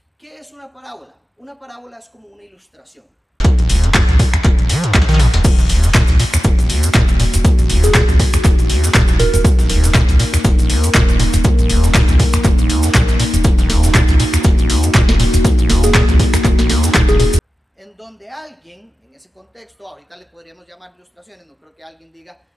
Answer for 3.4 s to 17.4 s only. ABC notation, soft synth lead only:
X:1
M:4/4
L:1/16
Q:"Swing 16ths" 1/4=120
K:Ebm
V:1 name="Soft synth lead"
z16 | z16 | z3 A A z8 z B B | z16 |
z16 | z16 | z3 A A z8 A A z |]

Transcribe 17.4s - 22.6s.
en donde alguien, en ese contexto, ahorita le podríamos llamar ilustraciones, no creo que alguien diga